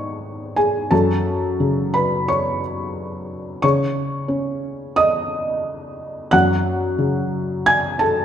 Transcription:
Already playing: G#2 D#3 C#5 D#5 C#6 D#6
0.56 G#4 G#5
0.91 F#2 A4 A5
1.60 C#3
1.94 B4 B5
2.28 C#5 C#6
3.62 C#3 C#5 C#6
4.28 C#4
4.96 D#5 D#6
6.31 F#2 F#5 F#6
6.98 C#3
7.66 G#5 G#6
7.99 A4 A5

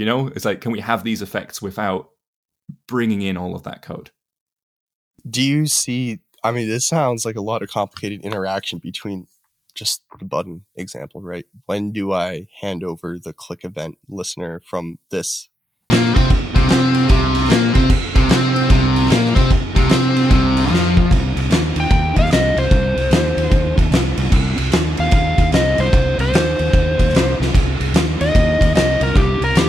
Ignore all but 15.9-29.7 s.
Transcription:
15.90 A#2 A#3, snare, ride
16.06 snare
16.14 C3 C4, kick, ride
16.30 kick, ride
16.55 C2 C3, kick, ride
16.68 C3 C4, snare, ride
16.95 ride
17.08 C2 C3, kick, ride
17.35 ride
17.45 snare
17.49 A#2 A#3, snare, ride
17.74 C3 C4, kick, ride
17.90 kick, crash
18.15 C2 C3, kick, ride
18.29 C3 C4, snare, ride
18.56 ride
18.70 C2 C3, kick, ride
18.96 ride
19.06 snare
19.10 A#2 A#3, snare, ride
19.25 snare
19.35 C3 C4, kick, ride
19.50 kick, ride
19.76 C2 C3, kick, ride
19.89 C3 C4, snare, ride
20.16 ride
20.30 C2 C3, kick, ride
20.57 ride
20.66 snare
20.71 F2 F3, snare
20.97 kick
21.11 C2, kick, ride
21.36 C2, ride
21.50 D#2, snare, ride
21.76 D#2, ride
21.80 G5
21.90 D#2, kick, ride
22.16 D#2 F5, kick, ride
22.26 snare
22.31 C2 D#5, snare, ride
22.56 C2 C5, ride
22.71 C2, kick, ride
22.96 C2, ride
23.11 D#2, snare, ride
23.37 D#2, ride
23.52 D#2, kick, ride
23.78 D#2, kick, ride
23.91 C2, snare, ride
24.17 C2, ride
24.32 C2, kick, crash
24.58 C2, ride
24.72 D#2, snare, ride
24.97 D#2 F5, ride
25.11 D#2, kick, ride
25.38 D#2, kick, ride
25.52 C2 D#5, snare, ride
25.78 C2 C5, ride
25.93 C2, kick, ride
26.18 C2 C5, ride
26.32 D#2, snare, ride
26.59 D#2, ride
26.73 D#2, kick, ride
26.99 D#2, kick, ride
27.09 snare
27.13 C2, snare, ride
27.40 C2, snare
27.54 C2, kick, ride, crash
27.80 C2, ride
27.94 D#2, snare, ride
28.21 D#2 D#5, ride
28.34 D#2, kick, ride
28.61 D#2, kick, ride
28.75 C2 D#5, snare, ride
29.01 C2 A#4, ride
29.16 C2 G4, kick, ride
29.40 C2 A#4, ride
29.55 D#2 G4, snare, ride

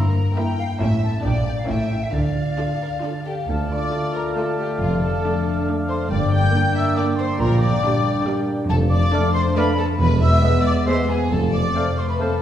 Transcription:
Already playing: G2 A#3 E4 A#4 E5 A#5
0.15 A#4
0.37 A#3 E4 E5 G5
0.58 A#4 F5
0.80 A1 A2 C#4 E4 E5 G5
1.02 E4 E5 A5
1.23 A#1 A#2 D4 A#4 D5 G5
1.46 A#4 D5 G5
1.57 F5
1.68 A1 A2 C#4 E4 A#4 E5 G5
1.91 A#4 C#5
2.02 E5
2.13 D2 D3 D5 F5
2.36 F4
2.58 D4 F4 A4 D5
2.81 A#4 F5
3.04 D4 F4 A4
3.25 G4 A4 F5 G5
3.48 D2 D3 A3 F4 A4 D5 F5 A5
3.70 A3 D5 D6
3.92 A3 F4
4.13 A4 A#4 A#5
4.36 A3 F4 A4 D5 A5
4.58 G4 G5
4.80 F1 F2 D4 F4 F5
5.01 F3 A4 A5
5.23 A3 D4
5.45 A4
5.67 A3 D4 D5
5.89 A4 C5 C6
6.10 G1 G2 A#3 D5 G5 D6
6.32 D3 G5 G6
6.53 A#3 D4
6.74 A#4 E5 E6
6.96 A#3 D4 D5 D6
7.18 A#4 C5 C6
7.40 A#1 A#2 G3 D4 A#4 A#5
7.60 A#3 D5 D6
7.83 G3 D4
8.05 G4
8.26 G3 D4
8.48 G4
8.69 F1 F2 A3 A4 A5
8.90 F3 D5 D6
9.13 A3 D4 D5 F5
9.33 A4 C5 C6
9.56 A3 D4 B4 D5 F5 B5
9.78 A4 A5
10.00 E1 E2 G#3 B3 B4 B5
10.22 B2 E5 E6
10.43 G#3 B3 B4 E5
10.64 G#4 D5 D6
10.87 G#3 B3 B4 C5 E5 C6
11.08 G#4 G#5
11.30 F1 F2 A3 C4 A4 A5
11.51 C3 D5 D6
11.75 A3 C4 C5 F5
11.97 A4 C5 C6
12.07 B4 B5
12.19 A3 C4 A4 C5 F5 A5

